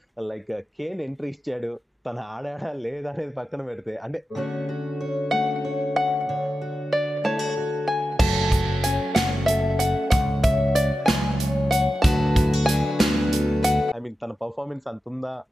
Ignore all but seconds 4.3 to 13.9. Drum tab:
CC |------|------|x-----|------|
HH |------|------|-xxxxx|xxxxxx|
SD |------|------|---o--|---o--|
BD |------|------|oo----|oo----|

CC |------|
HH |xxxxxx|
SD |---o--|
BD |oo----|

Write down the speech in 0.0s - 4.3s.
లైక్ కేన్ ఎంట్రీ ఇచ్చాడు. తన ఆడాడా లేదా అనేది పక్కన పెడితే అంటే